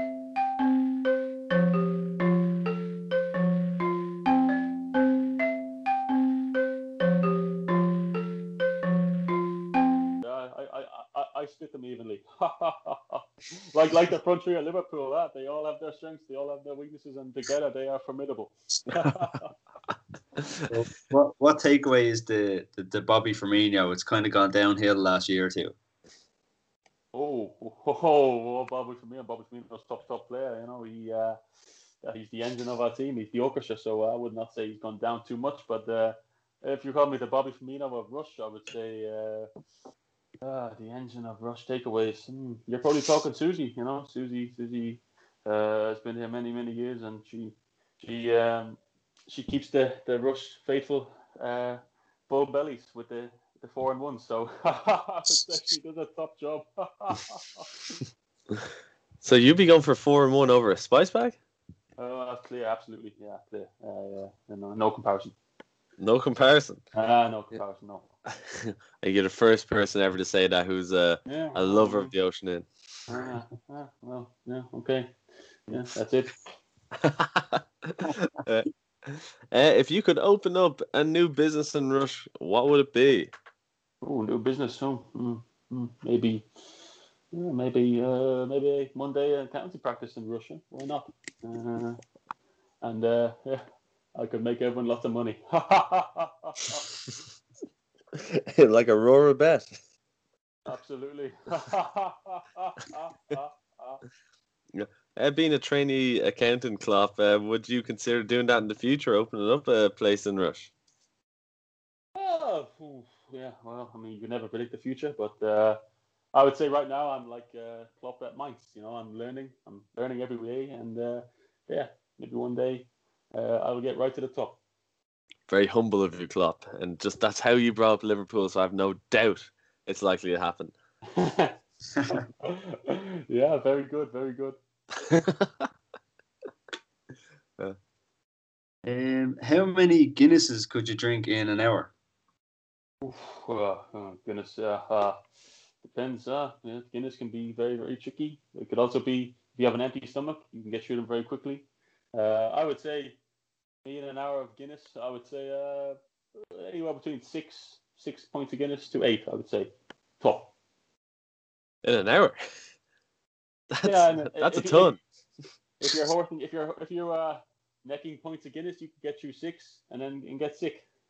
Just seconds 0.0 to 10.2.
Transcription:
Already playing: C5 E5
0.36 G5
0.59 C4
1.05 C5
1.50 F3 C5
1.74 G4
2.20 F3 F4
2.66 A4
3.11 C5
3.34 F3
3.80 F4
4.26 C4 G5
4.49 D5
4.94 C4 C5
5.39 E5
5.86 G5
6.09 C4
6.55 C5
7.00 F3 C5
7.23 G4
7.68 F3 F4
8.14 A4
8.60 C5
8.83 F3
9.28 F4
9.74 C4 G5

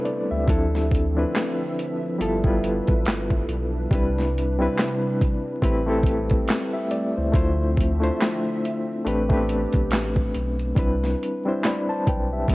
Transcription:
Already playing: C3 G3 A3 B3 C4 D4 E4 G4 A4 B4 C5 E5
0.05 D5, closed hi-hat
0.31 C#2 G4 E5
0.47 D2 D3 F3 C4 D4 E4 A4 E5, kick, closed hi-hat
0.75 snare
0.91 kick, closed hi-hat
1.15 F3 C4 D4 E4 B4
1.35 finger snap, snare, clap, closed hi-hat
1.79 closed hi-hat
2.18 G1 G3 B3 D4 E4 F4 A4 B4, closed hi-hat
2.44 G3 B3 E4 F4 B4, kick
2.64 closed hi-hat
2.87 A1, kick, closed hi-hat
3.05 G1, finger snap, snare, clap, closed hi-hat
3.30 kick
3.49 B1, closed hi-hat
3.91 C2 C3 G3 C4 D4 E4 B4, kick, closed hi-hat
4.18 snare
4.38 closed hi-hat
4.58 G3 C4 D4 E4 B4
4.78 finger snap, snare, clap, closed hi-hat
5.21 kick, closed hi-hat
5.62 A1 A3 C4 E4 G4 B4, kick, closed hi-hat
5.86 A3 C4 E4 G4 A4
6.03 kick, closed hi-hat
6.30 kick, closed hi-hat
6.48 finger snap, snare, clap, closed hi-hat
6.73 G4 E5
6.91 D5, closed hi-hat
7.17 C#2 E4 C5
7.32 D2 D3 F3 A3 C4 D4 E4 F4 C5 E5, kick, closed hi-hat
7.77 kick, closed hi-hat
8.00 A3 D4 E4 F4 C5, closed hi-hat
8.21 finger snap, snare, clap, closed hi-hat
8.65 closed hi-hat
9.05 A1 A3 C4 D4 G4 B4, closed hi-hat
9.29 A3 B3 D4 G4 B4, kick
9.37 C4
9.49 closed hi-hat
9.73 B1, kick, closed hi-hat
9.91 A1, finger snap, snare, clap, closed hi-hat
10.16 kick
10.34 B1, closed hi-hat
10.59 closed hi-hat
10.75 C2 G3 C4 D4 E4 B4, kick, closed hi-hat
11.04 snare
11.23 closed hi-hat
11.45 G3 C4 D4 E4 C5
11.64 D5 B5, finger snap, snare, clap, closed hi-hat
11.89 C5 A5
12.07 B1 B4 G5, kick, closed hi-hat
12.33 G4 E5
12.48 A1 G3 B3 C4, kick, closed hi-hat

